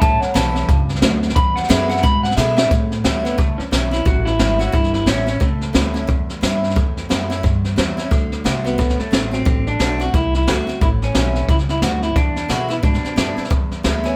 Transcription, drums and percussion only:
0.01 kick loud
0.01 snare soft
0.22 snare soft
0.35 snare loud
0.35 hi-hat pedal medium
0.55 snare soft
0.69 kick loud
0.69 snare soft
0.89 snare soft
0.95 snare soft
1.02 snare loud
1.02 hi-hat pedal loud
1.23 snare soft
1.29 snare soft
1.36 kick loud
1.36 snare soft
1.56 snare soft
1.63 snare soft
1.70 snare loud
1.70 hi-hat pedal medium
1.90 snare soft
1.97 snare soft
2.04 kick loud
2.04 snare soft
2.24 snare soft
2.31 snare soft
2.37 snare medium
2.37 hi-hat pedal loud
2.58 snare loud
2.71 kick loud
2.71 snare soft
2.91 snare soft
3.04 snare loud
3.04 hi-hat pedal medium
3.25 snare soft
3.39 kick loud
3.39 snare soft
3.60 snare soft
3.72 snare loud
3.72 hi-hat pedal medium
3.92 snare soft
4.06 kick loud
4.06 snare soft
4.26 snare soft
4.39 snare loud
4.39 hi-hat pedal medium
4.60 snare soft
4.73 kick loud
4.73 snare soft
4.84 snare soft
4.94 snare soft
5.07 snare loud
5.07 hi-hat pedal medium
5.27 snare soft
5.41 kick loud
5.41 snare soft
5.61 snare soft
5.74 snare loud
5.74 hi-hat pedal medium
5.95 snare soft
6.09 kick loud
6.09 snare soft
6.29 snare soft
6.43 snare loud
6.43 hi-hat pedal loud
6.64 snare soft
6.70 snare soft
6.76 kick loud
6.76 snare soft
6.97 snare soft
7.10 snare medium
7.10 hi-hat pedal medium
7.31 snare soft
7.44 kick loud
7.44 snare soft
7.64 snare soft
7.78 snare loud
7.78 hi-hat pedal medium
7.98 snare soft
8.11 kick loud
8.11 snare soft
8.32 snare soft
8.45 snare loud
8.45 hi-hat pedal medium
8.66 snare soft
8.79 kick loud
8.79 snare soft
8.89 snare soft
8.99 snare soft
9.13 snare loud
9.13 hi-hat pedal medium
9.33 snare soft
9.46 kick loud
9.46 snare soft
9.67 snare soft
9.80 snare loud
9.80 hi-hat pedal medium
10.00 snare soft
10.14 kick loud
10.14 snare soft
10.34 snare soft
10.48 snare loud
10.48 hi-hat pedal medium
10.68 snare soft
10.81 kick loud
10.81 snare soft
11.02 snare soft
11.15 snare loud
11.15 hi-hat pedal medium
11.35 snare soft
11.49 kick loud
11.49 snare soft
11.59 snare soft
11.69 snare soft
11.82 snare loud
11.82 hi-hat pedal medium
12.02 snare soft
12.15 kick loud
12.15 snare soft
12.36 snare soft
12.49 snare loud
12.49 hi-hat pedal medium
12.70 snare soft
12.83 kick loud
12.83 snare soft
12.94 snare soft
13.04 snare soft
13.17 snare loud
13.17 hi-hat pedal medium
13.38 snare soft
13.44 snare soft
13.51 kick loud
13.51 snare soft
13.71 snare soft
13.84 snare loud
13.84 hi-hat pedal medium
14.05 snare soft

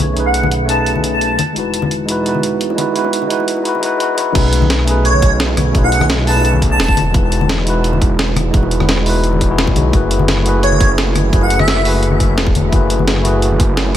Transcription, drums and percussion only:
0.17 closed hi-hat medium
0.34 closed hi-hat loud
0.43 high conga medium
0.51 closed hi-hat medium
0.69 closed hi-hat loud
0.86 closed hi-hat medium
0.95 high conga medium
1.04 closed hi-hat medium
1.21 closed hi-hat medium
1.39 closed hi-hat medium
1.39 high conga medium
1.56 closed hi-hat medium
1.74 closed hi-hat medium
1.82 high conga loud
1.91 closed hi-hat medium
2.09 closed hi-hat loud
2.26 closed hi-hat medium
2.35 high conga medium
2.43 closed hi-hat medium
2.61 closed hi-hat medium
2.70 high bongo medium
2.78 closed hi-hat medium
2.78 high conga loud
2.96 closed hi-hat medium
3.04 high bongo medium
3.13 closed hi-hat medium
3.22 high conga medium
3.30 closed hi-hat medium
3.40 high bongo medium
3.48 closed hi-hat medium
3.57 high bongo medium
3.65 closed hi-hat medium
3.75 high conga medium
3.83 closed hi-hat medium
4.00 closed hi-hat medium
4.18 closed hi-hat loud
4.18 high conga medium
4.35 kick loud
4.35 closed hi-hat medium
4.35 crash loud
4.53 closed hi-hat loud
4.62 high conga medium
4.70 snare loud
4.70 closed hi-hat medium
4.79 cross-stick soft
4.88 closed hi-hat loud
5.05 closed hi-hat medium
5.13 high conga medium
5.22 kick loud
5.22 closed hi-hat loud
5.40 snare loud
5.40 closed hi-hat medium
5.48 high bongo medium
5.57 cross-stick medium
5.57 closed hi-hat loud
5.57 high conga medium
5.75 kick loud
5.75 closed hi-hat medium
5.84 high bongo medium
5.92 closed hi-hat medium
6.01 cross-stick medium
6.01 high conga loud
6.10 snare loud
6.10 closed hi-hat medium
6.19 cross-stick soft
6.19 high bongo medium
6.27 open hi-hat medium
6.36 high bongo medium
6.45 closed hi-hat medium
6.53 high conga medium
6.62 kick medium
6.62 closed hi-hat medium
6.80 snare loud
6.80 closed hi-hat medium
6.88 kick loud
6.97 closed hi-hat loud
6.97 high conga medium
7.14 kick loud
7.14 closed hi-hat medium
7.32 closed hi-hat medium
7.41 high conga medium
7.49 snare loud
7.49 closed hi-hat medium
7.58 cross-stick soft
7.67 closed hi-hat medium
7.84 closed hi-hat medium
7.93 high conga medium
8.02 kick loud
8.02 closed hi-hat medium
8.19 snare loud
8.19 closed hi-hat medium
8.28 high bongo medium
8.36 cross-stick medium
8.36 closed hi-hat loud
8.36 high conga loud
8.54 kick loud
8.54 closed hi-hat medium
8.63 high bongo medium
8.71 closed hi-hat medium
8.80 cross-stick medium
8.80 high conga medium
8.89 snare loud
8.89 closed hi-hat medium
8.97 cross-stick soft
8.97 high bongo medium
9.06 open hi-hat medium
9.16 high bongo medium
9.24 closed hi-hat medium
9.33 high conga medium
9.41 kick medium
9.41 closed hi-hat medium
9.58 snare loud
9.58 closed hi-hat medium
9.67 kick loud
9.76 closed hi-hat medium
9.76 high conga medium
9.93 kick loud
9.93 closed hi-hat medium
10.11 closed hi-hat medium
10.19 high conga medium
10.28 snare loud
10.28 closed hi-hat medium
10.37 cross-stick soft
10.46 closed hi-hat medium
10.63 closed hi-hat medium
10.72 high conga medium
10.80 kick loud
10.80 closed hi-hat medium
10.98 snare loud
10.98 closed hi-hat medium
11.07 high bongo medium
11.15 cross-stick medium
11.15 closed hi-hat medium
11.15 high conga medium
11.33 kick loud
11.33 closed hi-hat medium
11.41 high bongo medium
11.50 closed hi-hat loud
11.59 cross-stick medium
11.59 high conga loud
11.68 snare loud
11.68 closed hi-hat medium
11.77 cross-stick soft
11.77 high bongo medium
11.85 open hi-hat medium
11.94 high bongo medium
12.03 closed hi-hat medium
12.11 high conga medium
12.20 kick medium
12.20 closed hi-hat medium
12.38 snare loud
12.38 closed hi-hat medium
12.47 kick loud
12.55 closed hi-hat medium
12.55 high conga medium
12.72 kick loud
12.72 closed hi-hat medium
12.90 closed hi-hat loud
12.99 high conga medium
13.08 snare loud
13.08 closed hi-hat medium
13.17 cross-stick soft
13.25 closed hi-hat loud
13.42 closed hi-hat medium
13.51 high conga medium
13.60 kick loud
13.60 closed hi-hat loud
13.77 snare loud
13.77 closed hi-hat medium
13.87 high bongo soft

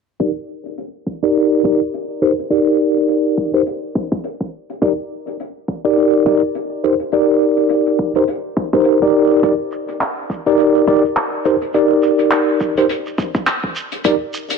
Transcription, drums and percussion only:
0.20 kick loud
0.20 closed hi-hat medium
0.66 closed hi-hat medium
0.78 closed hi-hat medium
1.07 kick medium
1.24 closed hi-hat medium
1.36 closed hi-hat medium
1.64 kick loud
1.94 closed hi-hat medium
2.39 closed hi-hat medium
2.51 closed hi-hat medium
2.96 closed hi-hat medium
3.08 closed hi-hat medium
3.38 kick medium
3.54 closed hi-hat medium
3.67 closed hi-hat medium
3.95 kick loud
4.12 kick loud
4.24 closed hi-hat medium
4.41 kick medium
4.70 closed hi-hat medium
4.82 kick loud
4.82 closed hi-hat medium
5.27 closed hi-hat medium
5.40 closed hi-hat medium
5.68 kick medium
5.85 closed hi-hat medium
5.97 closed hi-hat medium
6.26 kick loud
6.55 closed hi-hat medium
7.00 closed hi-hat medium
7.12 closed hi-hat medium
7.57 closed hi-hat medium
7.70 closed hi-hat medium
7.87 closed hi-hat medium
7.99 kick medium
8.15 closed hi-hat medium
8.28 closed hi-hat medium
8.57 kick loud
8.73 kick loud
8.85 closed hi-hat medium
9.02 kick medium
9.31 closed hi-hat soft
9.43 kick loud
9.43 closed hi-hat medium
9.43 shekere medium
9.72 shekere medium
9.88 closed hi-hat medium
9.88 shekere soft
10.01 clap loud
10.01 closed hi-hat medium
10.01 shekere medium
10.30 kick medium
10.30 shekere medium
10.46 closed hi-hat medium
10.46 shekere soft
10.59 closed hi-hat medium
10.59 shekere medium
10.75 shekere soft
10.87 kick loud
10.87 shekere medium
11.04 shekere soft
11.16 clap loud
11.16 closed hi-hat medium
11.16 shekere medium
11.45 shekere loud
11.61 closed hi-hat medium
11.61 shekere soft
11.74 closed hi-hat medium
11.74 shekere soft
12.02 shekere medium
12.19 closed hi-hat medium
12.19 shekere soft
12.31 clap loud
12.31 closed hi-hat medium
12.31 shekere medium
12.60 kick medium
12.60 shekere medium
12.77 closed hi-hat medium
12.77 shekere soft
12.89 closed hi-hat medium
12.89 shekere soft
13.06 shekere soft
13.18 kick loud
13.18 shekere medium
13.34 kick loud
13.34 shekere soft
13.47 clap loud
13.47 closed hi-hat medium
13.47 shekere soft
13.64 kick medium
13.76 shekere medium
13.92 closed hi-hat medium
13.92 shekere soft
14.04 kick loud
14.04 closed hi-hat medium
14.04 shekere soft
14.34 shekere medium
14.49 closed hi-hat medium
14.49 shekere soft

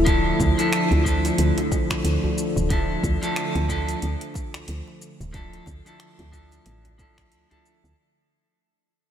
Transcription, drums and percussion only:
0.07 kick loud
0.07 closed hi-hat medium
0.07 shaker soft
0.40 kick loud
0.40 djembe slap medium
0.40 shaker medium
0.59 closed hi-hat soft
0.59 djembe tone soft
0.59 shaker soft
0.73 finger snap medium
0.73 closed hi-hat medium
0.73 shaker soft
0.92 closed hi-hat soft
0.92 djembe bass medium
1.06 kick medium
1.06 shaker medium
1.25 closed hi-hat soft
1.25 djembe slap medium
1.25 shaker soft
1.38 closed hi-hat medium
1.38 shaker soft
1.58 closed hi-hat soft
1.58 djembe tone medium
1.71 kick loud
1.71 djembe tone medium
1.71 shaker medium
1.90 finger snap medium
1.90 kick medium
1.90 djembe slap medium
1.90 shaker soft
2.05 closed hi-hat medium
2.05 shaker soft
2.24 djembe bass medium
2.38 shaker medium
2.56 djembe tone medium
2.56 shaker soft
2.70 kick loud
2.70 closed hi-hat medium
2.70 shaker soft
3.04 kick loud
3.04 shaker medium
3.22 closed hi-hat soft
3.22 djembe tone soft
3.22 shaker soft
3.36 finger snap medium
3.36 closed hi-hat medium
3.36 shaker soft
3.55 closed hi-hat soft
3.70 kick medium
3.70 shaker medium
3.89 closed hi-hat soft
3.89 shaker soft
4.02 closed hi-hat medium
4.02 shaker soft
4.21 closed hi-hat soft
4.34 kick loud
4.34 djembe slap soft
4.34 shaker medium
4.54 finger snap medium
4.54 djembe tone medium
4.54 shaker soft
4.68 closed hi-hat medium
4.68 shaker soft
4.88 djembe slap soft
5.02 shaker medium
5.20 djembe slap soft
5.20 shaker soft
5.34 kick loud
5.34 closed hi-hat medium
5.34 shaker soft
5.53 closed hi-hat soft
5.66 kick medium
5.66 djembe slap medium
5.66 shaker medium
5.86 closed hi-hat soft
5.86 djembe tone soft
5.86 shaker soft
6.00 finger snap medium
6.00 closed hi-hat medium
6.00 shaker soft
6.19 closed hi-hat soft
6.19 djembe bass medium
6.33 kick medium
6.33 djembe slap soft
6.33 shaker medium
6.51 closed hi-hat soft
6.51 djembe slap medium
6.51 shaker soft
6.66 closed hi-hat medium
6.66 shaker soft
6.85 closed hi-hat soft
6.85 djembe tone medium
6.99 kick loud
6.99 djembe tone medium
6.99 shaker medium
7.18 finger snap medium
7.18 kick medium
7.18 closed hi-hat soft
7.18 djembe slap medium
7.18 shaker soft
7.32 closed hi-hat medium
7.32 shaker soft
7.51 closed hi-hat soft
7.51 djembe bass medium
7.66 shaker medium
7.85 djembe tone medium
7.85 shaker soft

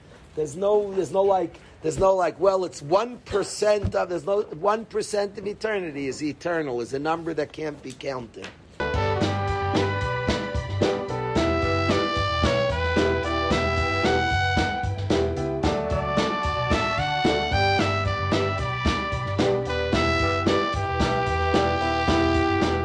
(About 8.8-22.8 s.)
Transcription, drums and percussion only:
8.94 kick loud
8.94 crash medium
9.21 snare loud
9.21 closed hi-hat medium
9.48 kick medium
9.48 closed hi-hat medium
9.75 snare loud
9.75 closed hi-hat medium
10.01 kick medium
10.01 closed hi-hat medium
10.27 kick loud
10.27 snare loud
10.27 closed hi-hat loud
10.55 kick loud
10.55 closed hi-hat medium
10.69 snare soft
10.82 snare loud
10.82 closed hi-hat medium
11.09 closed hi-hat medium
11.35 kick medium
11.35 snare loud
11.35 closed hi-hat medium
11.62 kick medium
11.62 closed hi-hat medium
11.89 snare loud
11.89 closed hi-hat medium
12.15 kick medium
12.15 closed hi-hat medium
12.42 kick loud
12.42 snare loud
12.42 closed hi-hat loud
12.69 kick medium
12.69 closed hi-hat medium
12.84 snare soft
12.96 snare loud
12.96 closed hi-hat medium
13.23 closed hi-hat medium
13.50 kick loud
13.50 snare loud
13.50 closed hi-hat loud
13.77 kick medium
13.77 closed hi-hat medium
14.04 snare loud
14.04 closed hi-hat medium
14.30 kick medium
14.30 closed hi-hat medium
14.56 kick loud
14.56 snare loud
14.56 closed hi-hat medium
14.83 kick medium
14.83 closed hi-hat medium
14.97 snare soft
15.10 snare loud
15.10 closed hi-hat medium
15.37 closed hi-hat medium
15.63 kick loud
15.63 snare loud
15.63 closed hi-hat medium
15.90 kick medium
15.90 closed hi-hat medium
16.17 snare loud
16.17 closed hi-hat medium
16.43 kick medium
16.43 closed hi-hat medium
16.70 kick loud
16.70 snare loud
16.70 closed hi-hat loud
16.97 kick medium
16.97 closed hi-hat medium
17.24 snare loud
17.24 closed hi-hat medium
17.51 kick loud
17.51 closed hi-hat medium
17.78 snare loud
17.78 closed hi-hat medium
18.05 kick medium
18.05 closed hi-hat medium
18.31 snare loud
18.31 closed hi-hat medium
18.58 kick medium
18.58 closed hi-hat medium
18.85 kick loud
18.85 snare loud
18.85 closed hi-hat loud
19.12 kick medium
19.12 closed hi-hat medium
19.26 snare soft
19.38 snare loud
19.38 closed hi-hat medium
19.65 closed hi-hat medium
19.92 kick loud
19.92 snare loud
19.92 closed hi-hat medium
20.19 kick loud
20.19 closed hi-hat medium
20.46 snare loud
20.46 closed hi-hat medium
20.73 kick medium
20.73 closed hi-hat loud
21.00 kick loud
21.00 snare loud
21.00 closed hi-hat loud
21.26 kick medium
21.26 closed hi-hat medium
21.41 snare soft
21.54 snare loud
21.54 closed hi-hat medium
21.81 closed hi-hat medium
22.08 kick loud
22.08 snare loud
22.08 closed hi-hat medium
22.34 kick medium
22.34 closed hi-hat medium
22.61 snare loud
22.61 closed hi-hat medium

